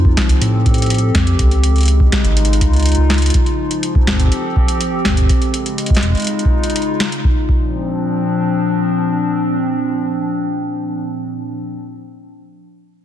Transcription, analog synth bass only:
Already playing: F2
0.29 C2
0.41 A2
1.15 F2
1.39 C#2
2.24 G#1
2.61 C#2
2.98 C#2

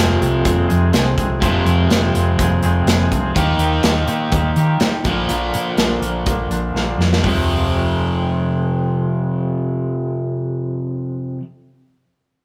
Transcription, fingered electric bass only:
Already playing: F1
0.21 C2
0.46 F1
0.71 F2
0.94 C2
1.18 C2
1.42 F1
1.65 F2
1.92 F1
2.15 F1
2.39 F1
2.63 F1
2.86 F1
3.11 C2
3.36 D#2
3.58 D#2
3.84 D#2
4.07 A#2
4.32 D#2
4.56 D#3
4.81 A#2
5.05 A#1
5.30 A#1
5.55 A#2
5.78 A#1
6.02 A#1
6.27 A#1
6.50 A#1
6.74 A#1
6.98 F2
7.24 F1

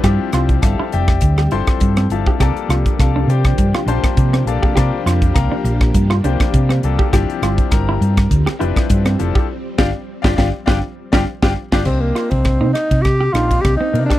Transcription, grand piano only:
0.04 F3 C4 D4 E4 G4
0.62 A4 E5 F5 A5
0.93 G4 D5 E5 G5
1.52 F3 C4 D4 E4 A4 C5 G5 A5 C6
2.11 F3 C4 D4 E4 A4 E5 F5 A5
2.41 G3 A#3 D4 F4 A4 D5 A5 A#5 D6
3.00 A4 D5 F5 A5
3.29 G4 C5 D5 G5
3.88 G3 A#3 D4 F4 C5 G5 A5 C6
4.47 G3 A#3 D4 F4 A4 D5 F5 A5
4.77 G3 A#3 D4 F4 C5 D5 A5 A#5 D6
5.34 A#4 F5 G5 A#5
6.24 G3 A#3 D4 F4 G4 C5 D5 G5
6.84 G3 A#3 D4 F4 A4
7.13 F3 C4 D4 E4 G4
7.71 A#4 A#5
8.59 F3 C4 D4 E4 G4 B4 D5 E5 G5
9.19 F3 C4 D4 E4 A4
9.78 D4 F4 G4 D5 F5 G5
10.22 D4 F4 G4 D5 F5 G5
10.36 D4 F4 G4 D5 F5 G5
10.66 D4 F4 G4 D5 F5 G5
11.12 D4 F4 G4 D5 F5 G5
11.43 D4 F4 G4 D5 F5 G5
11.73 D4 F4 G4 D5 F5 G5
11.86 A#3 C4 D4 D#4 G4
13.34 A#3 C4 D4 D#4 G4
13.93 A#3 C4 D4 D#4 A#4

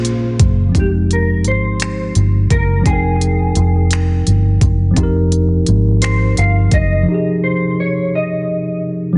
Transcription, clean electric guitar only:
Already playing: F4
0.80 G4
1.13 A#4
1.48 C5
2.51 A#4
2.86 G#4
6.02 C5
6.38 F5
6.74 D#5
7.44 C5
7.80 C#5
8.15 D#5

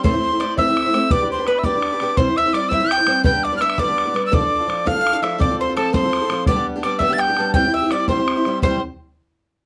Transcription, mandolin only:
0.04 C5
0.40 D5
0.59 E5
1.11 D5
1.48 B4
1.64 D5
2.17 C5
2.38 E5
2.55 D5
2.73 E5
2.92 G5
3.26 G5
3.45 D5
3.62 E5
3.79 D5
4.33 D5
4.87 F5
5.01 F5
5.13 F5
5.23 E5
5.41 D5
5.61 C5
5.76 A4
5.94 C5
6.47 D5
6.83 D5
6.99 E5
7.18 G5
7.54 G5
7.74 E5
7.91 D5
8.09 C5
8.63 C5

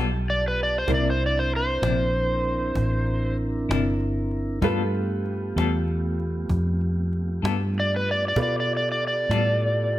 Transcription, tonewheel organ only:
Already playing: B3 F4 G4 A5
0.89 C4 D4 E4 A#4
4.61 A3 B3 F4 G4
8.36 B3 F4 G4 A4

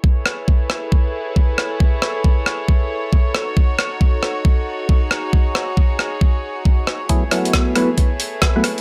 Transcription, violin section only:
0.04 E4 G#4 A4 B4 C#5
3.35 D#4 F#4
5.11 G#4
7.10 A3 E4 G#4 B4

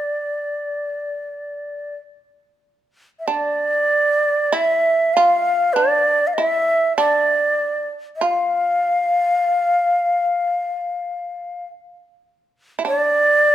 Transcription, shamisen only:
3.28 D4
4.52 E4
5.17 F4
5.76 D4
6.38 E4
6.98 D4
8.21 F4
12.79 E4
12.85 D4

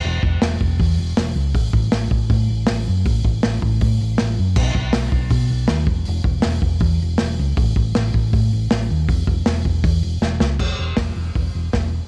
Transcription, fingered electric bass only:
0.04 E1
0.23 E1
0.42 E1
0.61 E1
0.79 E2
0.99 E1
1.17 E1
1.36 C#2
1.54 A1
1.74 A1
1.93 A1
2.11 A1
2.30 A2
2.50 A1
2.69 A1
2.88 F#2
3.05 A1
3.25 A1
3.44 A1
3.62 A1
3.81 A2
4.01 A1
4.20 A1
4.39 F#2
4.56 B1
4.75 B1
4.94 B1
5.12 B1
5.31 B2
5.50 B1
5.69 D#2
5.87 E1
6.08 E1
6.24 E1
6.45 E1
6.62 E1
6.81 E2
7.02 E1
7.21 E1
7.39 C#2
7.57 A1
7.76 A1
7.96 A1
8.14 A1
8.34 A2
8.53 A1
8.72 A1
8.90 D#2
9.09 E1
9.28 E1
9.46 E1
9.66 E1
9.84 E2
10.03 E1
10.21 E1
10.40 C#2
10.60 E1
10.79 E1
10.97 E1
11.16 E1
11.35 E1
11.55 E1
11.74 E1

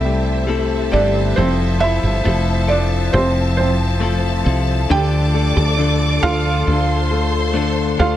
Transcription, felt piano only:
Already playing: E4 E5
0.92 D4 D5
1.36 C4 C5
1.80 E4 E5
2.68 D4 D5
3.13 C4 C5
3.57 C4 C5
4.91 G4 G5
6.23 F4 F5
7.99 F4 F5

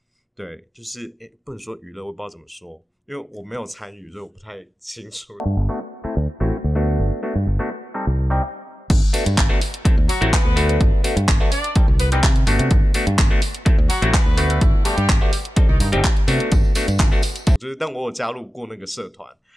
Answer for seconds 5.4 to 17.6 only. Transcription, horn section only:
10.09 F#3 F#4
10.33 B3 B4
11.52 D4 D5
11.99 B3 B4
12.12 B3 B4
13.90 F#3 F#4
14.13 B3 B4
14.37 A3 A4
14.50 A3 A4
14.61 E3 E4
14.85 G3 G4
15.69 D#3 D#4
15.80 D#3 D#4

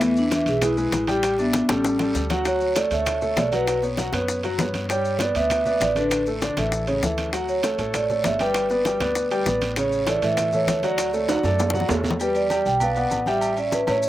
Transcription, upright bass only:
Already playing: E2
0.46 B1
0.92 A1
1.69 A1
2.15 D2
2.91 D2
3.37 B1
4.13 F#2
4.59 G2
5.35 D2
5.80 A1
6.57 A1
7.02 D2
7.78 A1
8.24 G1
9.00 D2
9.46 A1
10.22 A2
10.67 D2
11.44 F#2
11.90 E2
12.66 B1
13.11 A1
13.87 A2

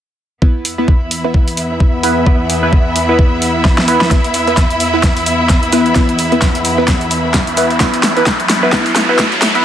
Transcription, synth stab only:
0.42 B3 E4 B4
0.78 B3 E4 B4
1.24 B3 E4 B4
2.03 B3 E4 B4
2.26 B3 E4 B4
2.63 B3 E4 B4
3.09 B3 E4 B4
3.88 B3 E4 B4
4.11 B3 B4
4.47 B3 E4 B4
4.94 B3 E4 B4
5.73 B3 E4 B4
5.96 B3 E4 B4
6.32 B3 E4 B4
6.78 B3 E4 B4
7.57 B3 E4 B4
7.80 B3 E4 B4
8.17 B3 E4 B4
8.63 B3 E4 B4
8.73 B3 E4 B4
9.09 B3 E4 B4
9.55 B3 E4 B4

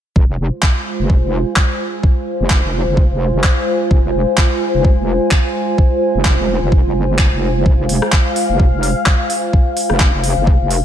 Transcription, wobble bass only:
0.16 F1
0.39 F1
0.99 F1
2.40 F1
2.63 F1
2.87 F#1
3.10 F1
3.34 F1
3.91 F1
4.14 F1
4.74 F1
6.15 F1
6.38 F1
6.62 F1
6.85 F#1
7.32 F1
7.66 F1
7.89 F1
8.49 F1
9.90 F1
10.13 F1
10.37 F#1
10.60 F1

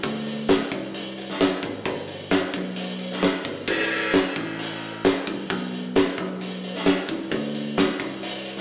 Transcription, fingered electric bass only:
0.04 D2
0.71 C2
1.63 G#1
1.85 G1
2.54 B1
3.45 G1
3.68 C2
4.36 A1
5.28 C2
5.50 B1
6.18 B1
7.09 C2
7.31 D2
7.99 C2

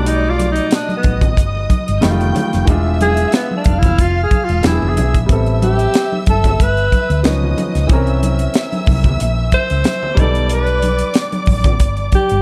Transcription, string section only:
Already playing: D5 D6
0.71 D#5 D#6
2.02 G5 G6
2.69 E5 E6
3.65 F5 F6
4.64 E5 E6
5.28 E5 E6
7.25 D#5 D#6
7.90 E5 E6
10.18 D5 D6

